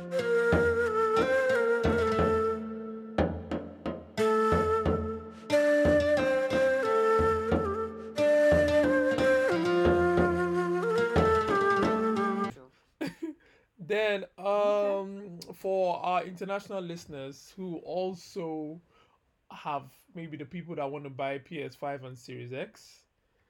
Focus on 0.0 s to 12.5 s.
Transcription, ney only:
0, 0, Header, 1, 2, 480
1, 0, Start_track
1, 0, Tempo, 665188
1, 1339, Time_signature, 4, 2, 24, 8
1, 9021, End_track
2, 0, Start_track
2, 0, Title_t, "Ney"
2, 0, Program_c, 0, 77
2, 89, Note_on_c, 0, 72, 57
2, 144, Note_on_c, 0, 70, 76
2, 154, Note_off_c, 0, 72, 0
2, 627, Note_on_c, 0, 69, 79
2, 638, Note_off_c, 0, 70, 0
2, 882, Note_on_c, 0, 72, 88
2, 893, Note_off_c, 0, 69, 0
2, 1121, Note_on_c, 0, 70, 77
2, 1132, Note_off_c, 0, 72, 0
2, 1368, Note_on_c, 0, 69, 74
2, 1379, Note_off_c, 0, 70, 0
2, 1391, Note_on_c, 0, 70, 62
2, 1402, Note_off_c, 0, 69, 0
2, 1458, Note_on_c, 0, 69, 73
2, 1468, Note_off_c, 0, 70, 0
2, 1828, Note_off_c, 0, 69, 0
2, 3023, Note_on_c, 0, 69, 90
2, 3712, Note_off_c, 0, 69, 0
2, 3985, Note_on_c, 0, 74, 89
2, 4461, Note_on_c, 0, 72, 78
2, 4472, Note_off_c, 0, 74, 0
2, 4686, Note_off_c, 0, 72, 0
2, 4690, Note_on_c, 0, 72, 77
2, 4929, Note_on_c, 0, 69, 66
2, 4940, Note_off_c, 0, 72, 0
2, 5401, Note_on_c, 0, 70, 59
2, 5412, Note_off_c, 0, 69, 0
2, 5457, Note_on_c, 0, 69, 59
2, 5468, Note_off_c, 0, 70, 0
2, 5522, Note_on_c, 0, 67, 59
2, 5533, Note_off_c, 0, 69, 0
2, 5589, Note_on_c, 0, 69, 56
2, 5600, Note_off_c, 0, 67, 0
2, 5656, Note_off_c, 0, 69, 0
2, 5896, Note_on_c, 0, 74, 92
2, 6376, Note_on_c, 0, 72, 84
2, 6387, Note_off_c, 0, 74, 0
2, 6616, Note_off_c, 0, 72, 0
2, 6621, Note_on_c, 0, 72, 85
2, 6849, Note_on_c, 0, 65, 76
2, 6860, Note_off_c, 0, 72, 0
2, 6899, Note_on_c, 0, 64, 69
2, 6910, Note_off_c, 0, 65, 0
2, 6954, Note_on_c, 0, 65, 81
2, 6965, Note_off_c, 0, 64, 0
2, 7815, Note_on_c, 0, 70, 74
2, 7826, Note_off_c, 0, 65, 0
2, 7868, Note_on_c, 0, 69, 65
2, 7879, Note_off_c, 0, 70, 0
2, 7910, Note_on_c, 0, 70, 76
2, 7921, Note_off_c, 0, 69, 0
2, 8007, Note_off_c, 0, 70, 0
2, 8007, Note_on_c, 0, 70, 59
2, 8056, Note_on_c, 0, 69, 81
2, 8066, Note_off_c, 0, 70, 0
2, 8303, Note_on_c, 0, 67, 72
2, 8313, Note_off_c, 0, 69, 0
2, 8538, Note_on_c, 0, 69, 77
2, 8549, Note_off_c, 0, 67, 0
2, 8773, Note_on_c, 0, 67, 70
2, 8784, Note_off_c, 0, 69, 0
2, 9011, Note_off_c, 0, 67, 0
2, 9021, End_track
0, 0, End_of_file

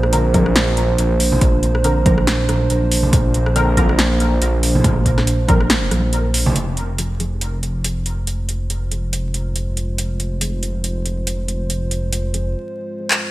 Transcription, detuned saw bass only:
0, 0, Header, 1, 2, 480
1, 0, Start_track
1, 0, Tempo, 428571
1, 1584, Time_signature, 4, 2, 24, 8
1, 14898, End_track
2, 0, Start_track
2, 0, Title_t, "Detuned saw bass"
2, 0, Program_c, 0, 39
2, 0, Note_on_c, 0, 34, 93
2, 1085, Note_off_c, 0, 34, 0
2, 1103, Note_on_c, 0, 34, 93
2, 1566, Note_off_c, 0, 34, 0
2, 1584, Note_on_c, 0, 34, 87
2, 3007, Note_off_c, 0, 34, 0
2, 3025, Note_on_c, 0, 34, 90
2, 3487, Note_off_c, 0, 34, 0
2, 3504, Note_on_c, 0, 34, 93
2, 4927, Note_off_c, 0, 34, 0
2, 4942, Note_on_c, 0, 34, 98
2, 5406, Note_off_c, 0, 34, 0
2, 5423, Note_on_c, 0, 34, 94
2, 6127, Note_off_c, 0, 34, 0
2, 6143, Note_on_c, 0, 34, 93
2, 6606, Note_off_c, 0, 34, 0
2, 6620, Note_on_c, 0, 34, 105
2, 7325, Note_off_c, 0, 34, 0
2, 7341, Note_on_c, 0, 29, 80
2, 14063, Note_off_c, 0, 29, 0
2, 14898, End_track
0, 0, End_of_file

